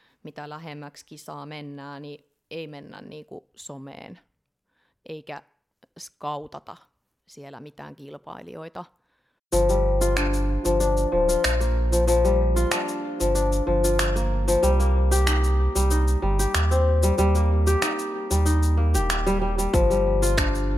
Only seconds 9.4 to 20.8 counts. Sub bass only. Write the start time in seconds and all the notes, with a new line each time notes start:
9.53 G1
10.65 G1
11.13 D1
11.44 A#1
13.21 G1
13.67 G1
14.63 C2
15.76 C2
16.23 G1
16.55 D#2
17.19 D#2
18.31 D#2
18.95 D#1
19.74 G1